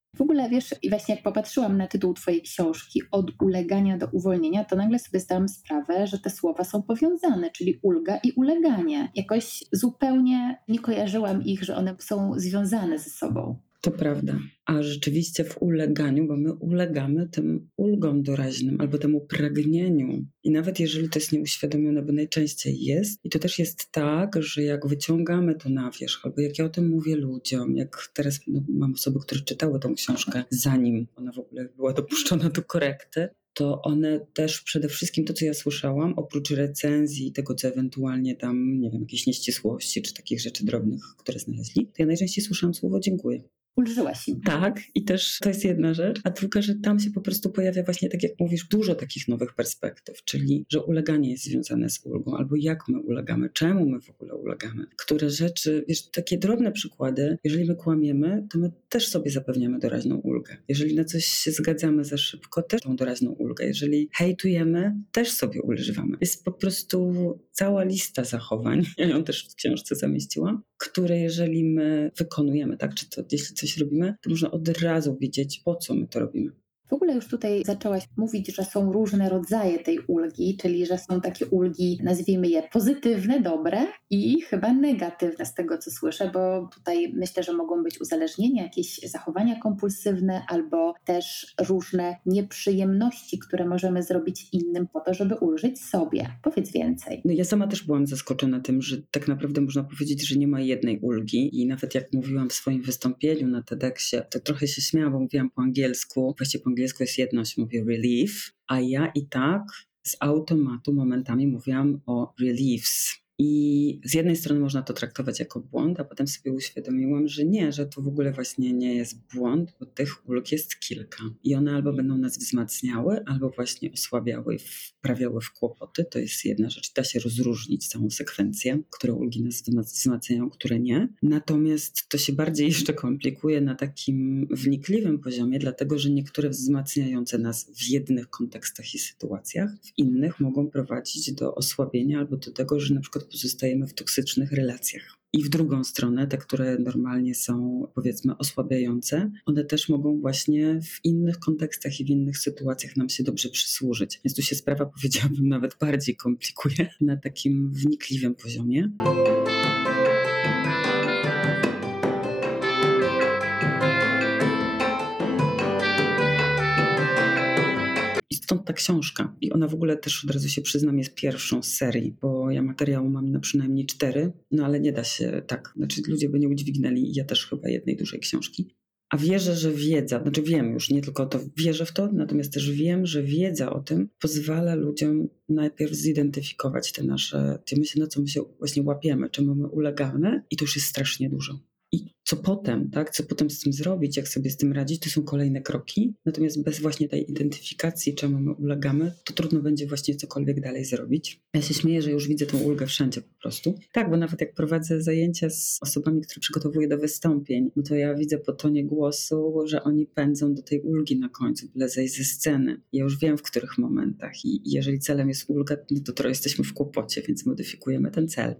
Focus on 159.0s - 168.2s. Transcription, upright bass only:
Already playing: A1
159.85 C2
160.43 G1
161.43 G2
162.02 C2
163.02 G2
163.61 A2
164.60 E2
165.20 G2
166.18 D2
166.77 C2
167.76 G2

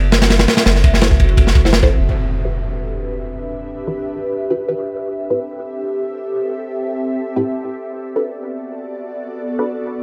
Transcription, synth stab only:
1.02 E4 F#4 A4 C5
1.65 E4 F#4 A4 C5
1.83 E4 F#4 A4 C5
2.45 E3 D4 F#4 G4 B4
3.87 E3 D4 F#4 G4 B4
4.50 E3 D4 F#4 G4 B4
4.68 E3 D4 F#4 G4 B4
5.30 A2 C4 E4 G4 B4
7.36 A2 C4 E4 G4 B4
8.16 D4 F#4 A4 B4
9.59 D4 F#4 A4 B4

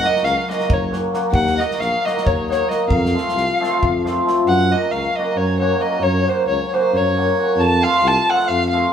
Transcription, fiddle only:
0.06 D#5
0.24 F5
0.51 D#5
0.73 C#5
1.35 F#5
1.59 D#5
1.80 F5
2.05 D#5
2.26 C#5
2.50 C#5
2.69 D#5
2.88 F5
4.48 F#5
4.73 D#5
4.92 F5
5.16 D#5
5.37 C#5
5.59 C#5
5.82 D#5
6.03 C#5
6.30 C5
6.48 C#5
6.74 C5
6.97 C#5
7.60 A5
7.84 F5
8.07 A5
8.30 F#5
8.48 F5
8.69 F5

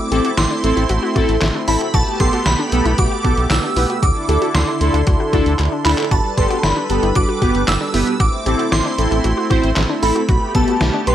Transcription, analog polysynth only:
0.11 C4 E4 A4
0.64 C4 E4 A4
1.16 C4 E4 A4
1.68 C4 E4 A4
2.20 B3 G4 A4
2.72 B3 G4 A4
3.25 B3 G4 A4
3.77 B3 G4 B4
4.29 D4 E4 A4
4.81 D4 E4 A4
5.33 D4 E4 A4
5.85 D4 E4 A4
6.38 B3 G4 A4
6.90 B3 G4 A4
7.42 B3 G4 B4
7.94 B3 G4 B4
8.46 C4 E4 A4
8.98 C4 E4 A4
9.50 C4 E4 C5
10.03 C4 E4 A4
10.55 B3 G4 A4
11.07 B3 G4 B4

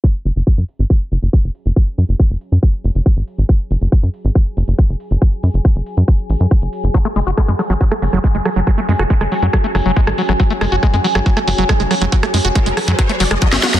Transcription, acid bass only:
6.94 F#3
7.05 A3
7.16 G#3
7.27 F#4
7.37 G#3
7.48 G#3
7.59 F#3
7.70 F#3
7.81 F#3
7.91 A3
8.02 F#3
8.13 F#3
8.24 G#3
8.35 G#3
8.45 F#3
8.56 F#3
8.67 F#3
8.78 A3
8.89 G#3
8.99 F#4
9.10 G#3
9.21 G#3
9.32 F#3
9.43 F#3
9.53 F#3
9.64 A3
9.75 F#3
9.86 F#3
9.96 G#3
10.07 G#3
10.18 F#3
10.29 F#3
10.40 F#3
10.50 A3
10.61 G#3
10.72 F#4
10.83 G#3
10.94 G#3
11.04 F#3
11.15 F#3
11.26 F#3
11.37 A3
11.48 F#3
11.58 F#3
11.69 G#3
11.80 G#3
11.91 F#3
12.01 F#3
12.12 F#3
12.23 A3
12.34 G#3
12.45 F#4
12.55 G#3
12.66 G#3
12.77 F#3
12.88 F#3
12.99 F#3
13.09 A3
13.20 F#3
13.31 G#3
13.42 F#3
13.53 C#4
13.63 F#4
13.74 F#3

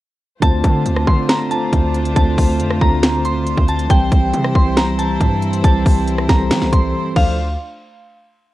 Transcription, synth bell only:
0.42 A5
1.07 C6
1.29 A#5
1.51 A5
2.16 A5
2.82 A#5
3.25 C6
3.69 A5
3.90 G5
4.55 C6
4.77 A#5
4.99 A5
5.64 A5
6.29 A#5
6.72 C6
7.16 F5

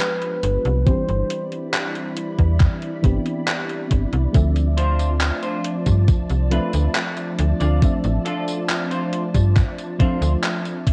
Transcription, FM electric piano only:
Already playing: F3 G#3 B3 D4 G4
0.85 E3 G3 C4 D4 G4
3.02 E3 B3 C4 D4 G4
4.32 F3 A3 C4 D4 E5
6.50 F3 A3 C4 D4 E5
7.81 F3 A3 C4 D4 E5
9.98 F3 A3 C4 D4 E5

